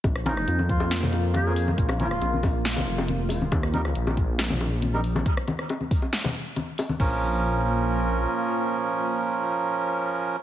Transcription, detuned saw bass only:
X:1
M:4/4
L:1/8
Q:1/4=138
K:Bbm
V:1 name="Detuned saw bass" clef=bass
B,,,2 F,,6 | B,,,2 B,,,3 F,,,3 | E,,2 B,,,6 | z8 |
B,,,6 z2 | z8 |]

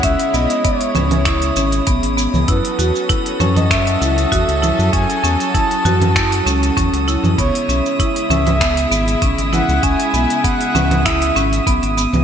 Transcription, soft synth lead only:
X:1
M:4/4
L:1/16
Q:"Swing 16ths" 1/4=98
K:C#m
V:1 name="Soft synth lead"
e2 d2 c8- c2 z2 | B6 c d e6 e2 | g4 a6 z6 | c4 z2 e6 z2 f2 |
g4 f4 e4 z4 |]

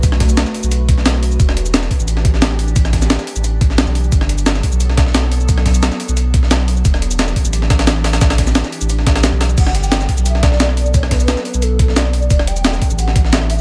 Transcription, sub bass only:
X:1
M:4/4
L:1/16
Q:1/4=176
K:G
V:1 name="Sub bass" clef=bass
B,,,4- B,,, z2 B,,,8- B,,, | E,,,6 z A,,,8- A,,,- | A,,,4- A,,, z2 A,,,4- A,,, B,,, B,,,3 | G,,,6 z B,,,8- B,,,- |
B,,,4- B,,, z2 B,,,8- B,,, | E,,,6 z A,,,8- A,,,- | A,,,4- A,,, z2 A,,,4- A,,, B,,, B,,,3 | G,,,6 z B,,,8- B,,,- |
B,,,4- B,,, z2 B,,,8- B,,, | E,,,6 z A,,,8- A,,, |]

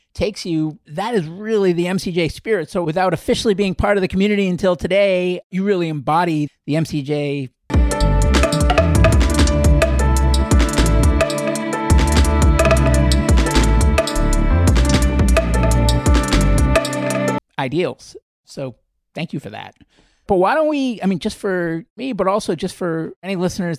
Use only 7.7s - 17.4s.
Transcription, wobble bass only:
X:1
M:4/4
L:1/16
Q:"Swing 16ths" 1/4=173
K:Cmix
V:1 name="Wobble bass" clef=bass
z3 G,,,3 C,,2 z4 E,,4 | D,,6 D,,2 C,,6- C,, z | z3 A,,,3 D,,2 z8 | D,,6 D,,2 C,,6- C,, z |
z3 A,,,3 D,,2 z2 D,,,4 F,,2 | C,,6 C,,2 B,,,6- B,,, z | z3 G,,,3 C,,2 z8 |]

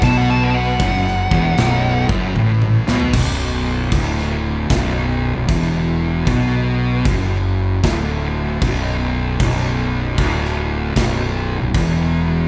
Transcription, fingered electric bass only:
X:1
M:4/4
L:1/16
Q:"Swing" 1/4=77
K:Bm
V:1 name="Fingered electric bass" clef=bass
B,,,4 F,,,2 E,,,2 B,,,,2 F,,,2 A,,,2 B,,,2 | B,,,,4 D,,,4 B,,,,3 B,,,, E,,,4 | B,,,4 F,,,4 D,,,4 B,,,,4 | B,,,,4 D,,,4 B,,,,3 B,,,, E,,,4 |]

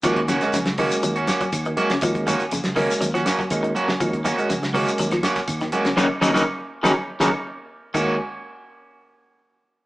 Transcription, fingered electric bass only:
X:1
M:4/4
L:1/16
Q:1/4=122
K:Ebm
V:1 name="Fingered electric bass" clef=bass
E,,3 z B,,, D,,2 z E,,2 z2 E,,2 z2 | E,,3 z B,,, D,,2 z E,,2 z2 E,,2 z2 | E,,3 z B,,, D,,2 z E,,2 z2 E,,2 z2 | E,, z E,, E,, z3 E,, z2 E,, z4 z |
E,,2 z12 z2 |]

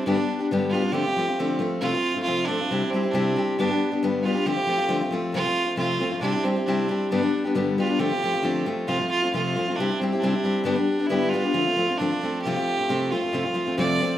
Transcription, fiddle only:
X:1
M:4/4
L:1/8
Q:1/4=136
K:Flyd
V:1 name="Fiddle"
D2 z F G3 z | F2 F D2 C D2 | D2 z F G3 z | F2 F2 D C D2 |
D2 z F G3 z | F F F2 D C D2 | D2 E F3 D2 | G3 F3 d2 |]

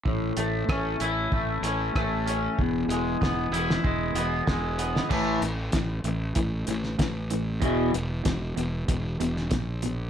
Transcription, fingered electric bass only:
X:1
M:4/4
L:1/8
Q:1/4=95
K:A
V:1 name="Fingered electric bass" clef=bass
A,,, A,,, A,,, A,,, A,,, A,,, A,,,2 | E,,, E,,, E,,, E,,, E,,, E,,, E,,,2 | A,,, A,,, A,,, A,,, A,,, A,,, A,,,2 | E,,, E,,, E,,, E,,, E,,, E,,, _B,,,2 |]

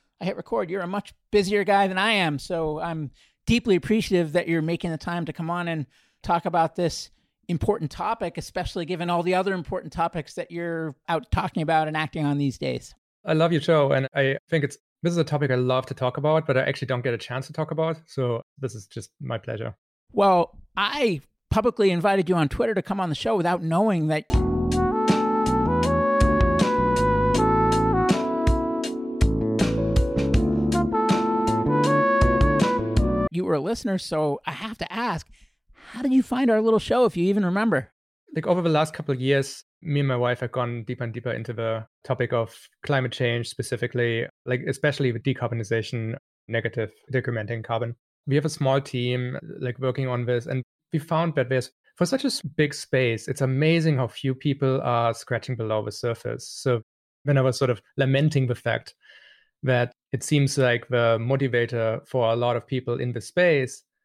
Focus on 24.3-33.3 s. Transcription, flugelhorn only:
X:1
M:4/4
L:1/16
Q:1/4=80
K:Emix
V:1 name="Flugelhorn"
z2 F A4 B c4 B4 | A3 F E4 z8 | z2 =F A4 B c4 B2 d2 |]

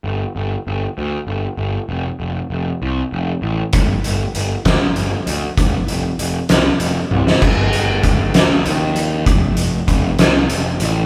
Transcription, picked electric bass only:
X:1
M:6/8
L:1/8
Q:3/8=65
K:Fmix
V:1 name="Picked electric bass" clef=bass
G,,, G,,, G,,, D,, G,,, G,,, | F,,, F,,, F,,, C,, F,,, A,,, | G,,, G,,, G,,, D,, G,,, D,, | F,,, F,,, F,,, C,, F,,, C,, |
G,,, G,,, G,,, D,, E,,2 | F,,,2 F,,, C,, F,,, A,,, |]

